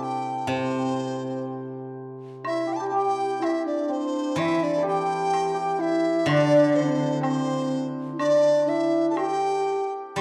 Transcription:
Already playing: guzheng C3, hammered dulcimer C4 D4 E4 G4 A4
0.03 dizi G5
0.47 guzheng C3, hammered dulcimer C4, dizi C5
0.56 hammered dulcimer C4
0.64 hammered dulcimer C4
0.72 hammered dulcimer C4
0.79 hammered dulcimer C4
0.85 hammered dulcimer C4
0.93 hammered dulcimer C4
1.01 hammered dulcimer C4
1.08 hammered dulcimer C4
1.17 hammered dulcimer C4
1.24 hammered dulcimer C4
1.30 hammered dulcimer C4
2.44 hammered dulcimer E4, xiao E4, dizi E5, high woodblock
2.67 hammered dulcimer G4
2.73 dizi G5 A5
2.80 hammered dulcimer G4, xiao G4
2.86 dizi G5 A5
2.92 hammered dulcimer G4, xiao G4
2.96 dizi G5
3.40 hammered dulcimer E4, xiao E4, dizi E5, high woodblock, low woodblock
3.66 xiao D4, dizi D5
3.89 hammered dulcimer C4, dizi C5
4.35 guzheng E3, hammered dulcimer E4, xiao E4, high woodblock
4.39 dizi E5
4.62 xiao D4, dizi D5
4.77 hammered dulcimer A4
4.83 hammered dulcimer G4, xiao G4
4.88 dizi G5
5.34 high woodblock, low woodblock
5.54 hammered dulcimer G4, xiao G4
5.74 dizi G5
5.78 hammered dulcimer E4, xiao E4, dizi E5
6.21 xiao E4
6.26 guzheng D3, hammered dulcimer D4, xiao D4, dizi D5, high woodblock
6.75 xiao C4, dizi C5
7.21 hammered dulcimer C4, xiao C4, dizi C5, high woodblock, low woodblock
8.12 xiao E4
8.18 xiao D4, hammered dulcimer D4, dizi D5, high woodblock
8.67 xiao E4, dizi E5
9.10 hammered dulcimer A4, dizi A5
9.16 xiao G4, hammered dulcimer G4, dizi G5, high woodblock, low woodblock
10.16 guzheng G3, xiao G4, dizi G5

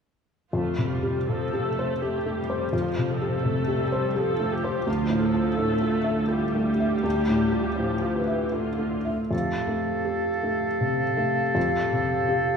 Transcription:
0.53 felt piano F2, cello section F2, viola section A3 F4
0.78 felt piano C3
0.90 viola section G3
1.03 felt piano G4
1.28 felt piano C3, viola section F3 A4
1.54 felt piano G4
1.66 viola section A3
1.79 felt piano C5
2.00 viola section A3 G4, felt piano G4
2.26 felt piano A3
2.38 viola section G3
2.50 felt piano C5
2.73 felt piano F2, viola section F3 F4
2.98 felt piano C3
3.10 viola section A4
3.22 felt piano G4
3.45 felt piano C3, viola section A3
3.68 felt piano G4
3.82 viola section G3
3.92 felt piano C5
4.16 viola section F3 A4, felt piano G4
4.40 felt piano A3
4.54 viola section G4
4.64 felt piano C5
4.87 felt piano D2, cello section D2, viola section F3 F4
5.10 felt piano A2
5.23 viola section A4
5.34 felt piano F4
5.58 felt piano A2, viola section A3
5.81 felt piano F4
6.04 felt piano E5
6.29 viola section G3 G4, felt piano F4
6.55 felt piano A3
6.80 felt piano E5
7.03 felt piano D2
7.28 felt piano A2
7.52 felt piano F4
7.76 felt piano A2, viola section F3
8.02 felt piano F4
8.17 viola section E3
8.27 felt piano E5
8.52 viola section D3 F4, felt piano F4
8.78 felt piano A3
9.05 felt piano E5
9.31 felt piano F2, clarinet G4, oboe A4, flute section F5
9.68 felt piano A3
10.05 felt piano G4
10.43 felt piano A3
10.81 felt piano C3
11.17 felt piano A3
11.55 felt piano F2
11.93 felt piano C3
12.29 felt piano G4

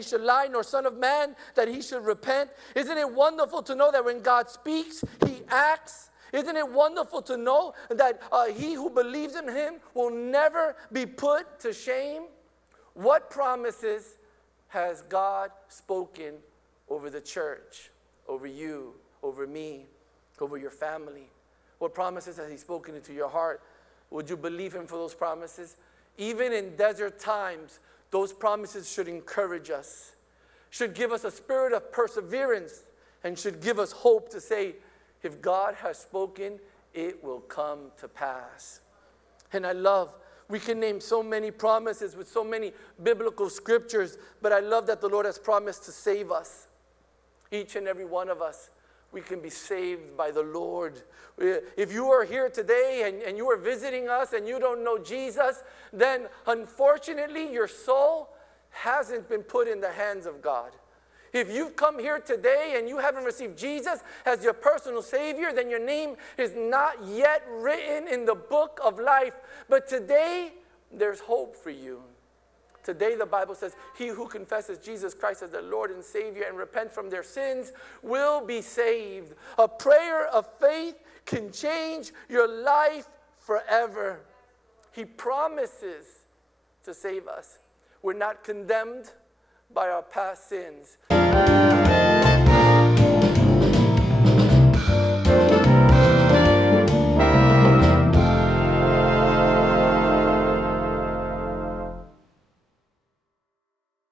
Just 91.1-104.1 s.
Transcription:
Already playing: steel-string acoustic guitar A#2, trombone section D3 F3 A#3 F4
91.10 upright bass F2, steel-string acoustic guitar F3 G#3 D4, trombone section G#3 D4 F4, trumpet section D4 G#4 A#4 F5
91.32 trombone section G#3 D4 G4, trumpet section F4 A#4 D5 G5, muted upright bass stroke, kick
91.46 upright bass G2, steel-string acoustic guitar A#2 F3 G#3 D4, kick, hi-hat pedal, ride
91.70 trombone section G#3 D4 F4, trumpet section D4 G#4 A#4 F5, ride
91.83 steel-string acoustic guitar F2 D#3 A3 C4, upright bass F2, trombone section C3 D#3 A3 C4 F4, kick, ride
91.87 trumpet section F4 C5 D#5 A5
92.21 upright bass C2, steel-string acoustic guitar F2 D#3 A3 C4, trombone section C3 D#3 A3, trumpet section F4 C5 D#5 A5, kick, hi-hat pedal, ride
92.46 trombone section D3 F3 A#3, trumpet section G#4 D5 F5 A#5, kick, crash
92.58 upright bass A#1, steel-string acoustic guitar A#2 F3 G#3 D4, trombone section D3 G#3 A#3
92.96 upright bass G#1, steel-string acoustic guitar A#2 F3 G#3 D4, kick, hi-hat pedal, ride
93.21 snare, ride
93.34 upright bass G1, steel-string acoustic guitar C3 G3 A#3 E4, trombone section C3 G3 E4, kick, ride
93.61 snare
93.72 upright bass A1, steel-string acoustic guitar C3 G3 A#3 E4, kick, snare, hi-hat pedal, ride
93.97 kick, ride
94.09 upright bass A#1, steel-string acoustic guitar C3 G3 A#3 E4
94.24 snare
94.37 snare
94.47 upright bass C2, steel-string acoustic guitar C3 G3 A#3 E4, snare, hi-hat pedal
94.73 kick, crash
94.86 steel-string acoustic guitar G2 F3 A#3 D4, upright bass G2, kick
95.25 upright bass F2, steel-string acoustic guitar G2 F3 A#3 D4, trumpet section A3 D4 F4 C5, trombone section C4, kick, hi-hat pedal, ride
95.39 snare
95.47 upright piano G3 A#3 C4 D4 E4, trombone section A3, trumpet section A#3 D4 A4, snare, ride
95.63 upright bass C2, steel-string acoustic guitar C3 G3 A#3 E4, trombone section E3 G3 A#3, trumpet section G3 C4 E4 A#4, kick, ride
95.88 trombone section E3 G3 C4, trumpet section A#3 E4 G4 C5, kick, crash
96.02 upright bass E2, steel-string acoustic guitar C3 G3 A#3 E4, hi-hat pedal
96.17 snare
96.29 trombone section F3 A#3 D4, snare, ride
96.34 trumpet section A#3 F4 G4 D5
96.45 upright bass G2, steel-string acoustic guitar G2 F3 A#3 D4, kick, ride
96.71 upright piano G3 A#3 D4 F4 A4
96.87 upright bass D2, steel-string acoustic guitar G2 F3 A#3 D4, kick, hi-hat pedal, ride
97.16 trombone section G3 A#3 E4, trumpet section C4 G4 A#4 E5
97.32 upright bass C2, steel-string acoustic guitar C3 G3 A#3 E4, mid tom
97.50 mid tom
97.61 upright piano G3 C4 D4 E4 A#4, mid tom
97.79 upright bass E2, steel-string acoustic guitar C3 G3 A#3 E4, snare, hi-hat pedal
98.06 upright piano F2 F3, steel-string acoustic guitar F3
98.12 upright bass F1, trombone section F2 C3 D#3 A3, steel-string acoustic guitar C4, upright piano D#4 G4, trumpet section F5, kick, crash
98.16 trumpet section D#4 A4 C5, steel-string acoustic guitar D#4, upright piano A4
98.24 steel-string acoustic guitar A4

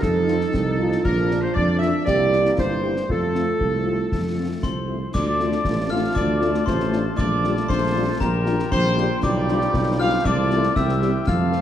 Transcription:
Already playing: trombone section F3 D#4
0.00 tuba F2, euphonium F4, trumpet section A4, woodwind section A4, concert bass drum, snare
0.27 french horn section C4 D#4 F4, euphonium D#4, snare
0.41 snare
0.53 tuba C2, euphonium C4, concert bass drum, snare
0.78 french horn section C4 D#4 F4, euphonium F4
0.92 snare
1.04 tuba A#1, trombone section F3 D4, woodwind section A#4, trumpet section A#4, concert bass drum, crash
1.31 french horn section A#3 D4 F4, snare
1.41 woodwind section C5, trumpet section C5
1.54 tuba F2, euphonium D4, woodwind section D5, trumpet section D5, concert bass drum
1.79 french horn section A#3 D4 F4, woodwind section E5, snare
1.83 trumpet section E5
2.06 tuba C2, trombone section E3 A#3, euphonium G4, woodwind section D5, trumpet section D5, concert bass drum, snare
2.33 french horn section A#3 C4 E4, snare
2.46 snare
2.57 tuba G1, euphonium E4, woodwind section C5, trumpet section C5, concert bass drum, snare
2.82 french horn section A#3 C4 E4, euphonium G4
2.97 snare
3.07 tuba F2, trombone section F3 A3, euphonium F4, woodwind section A4, concert bass drum
3.11 trumpet section A4
3.35 french horn section A3 C4 F4, snare
3.60 tuba C2, concert bass drum
3.86 french horn section A3 C4 F4
4.11 tuba F2, concert bass drum, snare
4.38 french horn section A3 C4 F4
4.63 tuba C2, trumpet section C5, piccolo C6, glockenspiel C6, concert bass drum, snare
4.88 french horn section A3 C4 F4
5.13 tuba D2, trombone section F3 A3, woodwind section F4 A5, trumpet section D5, piccolo D6, glockenspiel D6, concert bass drum, snare, crash
5.39 french horn section A3 D4 F4, snare
5.52 snare
5.65 tuba A1, concert bass drum, snare
5.90 french horn section A3 D4 F4, trumpet section F5, glockenspiel F6, piccolo F6
6.15 tuba D2, trumpet section D5, glockenspiel D6, piccolo D6, concert bass drum, snare
6.41 french horn section A3 D4 F4, snare
6.54 snare
6.66 tuba A1, trumpet section C5, glockenspiel C6, piccolo C6, concert bass drum, snare
6.80 snare
6.92 french horn section A3 D4 F4, snare
7.17 tuba A#1, trombone section F3, woodwind section F4, trumpet section D5, glockenspiel D6, piccolo D6, concert bass drum, snare
7.44 french horn section G3 D4 F4, snare
7.57 snare
7.68 tuba A#1, trumpet section C5, glockenspiel C6, piccolo C6, concert bass drum, snare
7.95 french horn section G3 D4 F4
8.20 tuba A#1, trombone section G3, trumpet section A#4, woodwind section G5, piccolo A#5, glockenspiel A#5, concert bass drum, snare
8.46 french horn section G3 D4 F4, snare
8.59 snare
8.71 tuba A#1, trumpet section C5, piccolo C6, glockenspiel C6, concert bass drum, snare
8.85 snare
8.97 french horn section G3 D4 F4, snare
9.23 tuba B1, trombone section F3 G3, woodwind section F4 G5, trumpet section D5, glockenspiel D6, piccolo D6, concert bass drum, snare, crash
9.49 french horn section G3 D4 F4, snare
9.61 snare
9.74 tuba B1, concert bass drum, snare
9.99 french horn section G3 D4 F4, trumpet section F5, piccolo F6, glockenspiel F6
10.25 tuba C2, trombone section A3, trumpet section D5, woodwind section A5, glockenspiel D6, piccolo D6, concert bass drum, snare
10.51 french horn section A3 C4 F4, snare
10.63 snare
10.76 tuba C2, trombone section G3 C4, woodwind section C4 G5, trumpet section E5, piccolo E6, glockenspiel E6, concert bass drum, snare
10.89 snare
11.02 french horn section G3 C4 G4, snare
11.26 tuba F2, trombone section A3 C4, woodwind section C4 A5, trumpet section F5, glockenspiel F6, piccolo F6, concert bass drum, snare
11.52 french horn section A3 C4 F4, snare

